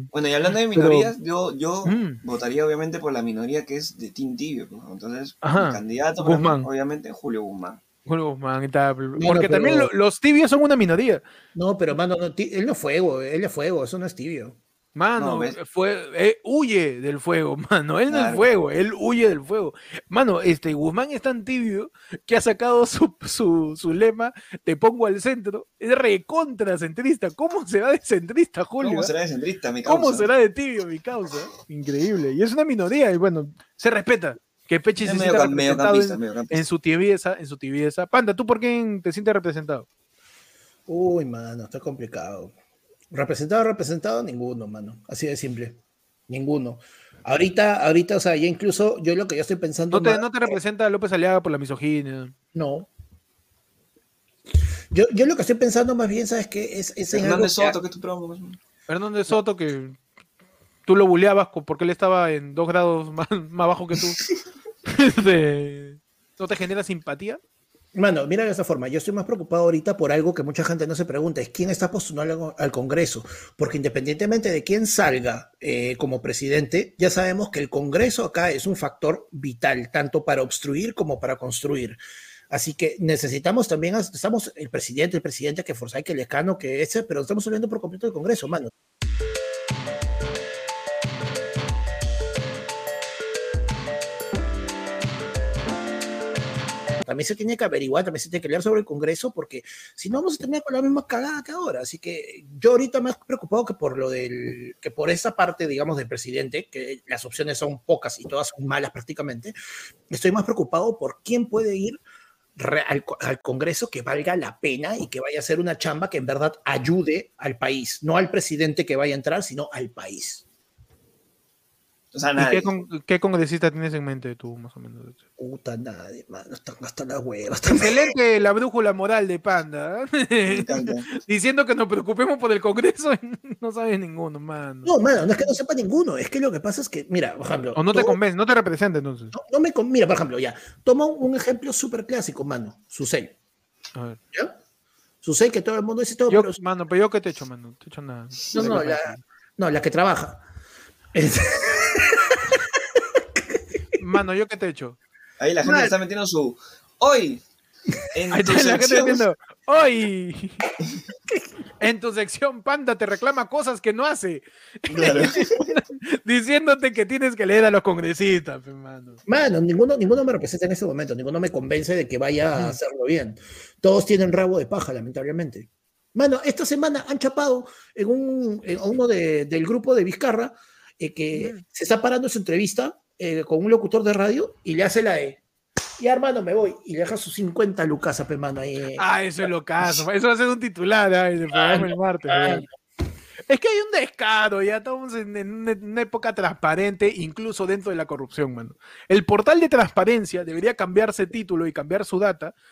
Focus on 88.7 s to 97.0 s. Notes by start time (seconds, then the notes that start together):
89.02 kick, ride, maracas
89.19 A4, maracas
89.35 C5, ride, maracas
89.53 maracas
89.68 A5, snare, ride, maracas
89.86 D5, maracas
90.02 kick, ride, maracas
90.20 A4, snare, maracas
90.35 C5, ride, maracas
90.54 maracas
90.68 A5, ride, maracas
90.87 D5, maracas
91.02 snare, ride, maracas
91.20 A4, snare, maracas
91.35 C5, ride, maracas
91.53 snare, maracas
91.68 A5, kick, ride, maracas
91.87 D5, maracas
92.01 kick, open hi-hat, maracas
92.20 A4, maracas
92.33 C5, snare, ride, maracas
92.54 maracas
92.68 A5, ride, maracas
92.87 D5, triangle, maracas
93.02 ride, maracas
93.20 A4, maracas
93.35 B4, ride, maracas
93.54 kick, maracas
93.68 A5, snare, ride, maracas
93.86 D5, maracas
94.01 ride, maracas
94.20 A4, triangle, maracas
94.32 G3 D4 C5, kick, ride, maracas
94.38 E4
94.54 maracas
94.68 A5, ride, maracas
94.86 D5, maracas
95.01 snare, ride, maracas
95.19 A4, maracas
95.35 C5, kick, ride, maracas
95.54 snare, maracas
95.66 A3 C4 D4 A5, ride, maracas
95.71 F4
95.87 D5, maracas
96.01 ride, maracas
96.20 A4, maracas
96.35 C5, snare, ride, maracas
96.54 snare, maracas
96.68 A5, ride, maracas
96.87 D5, snare, maracas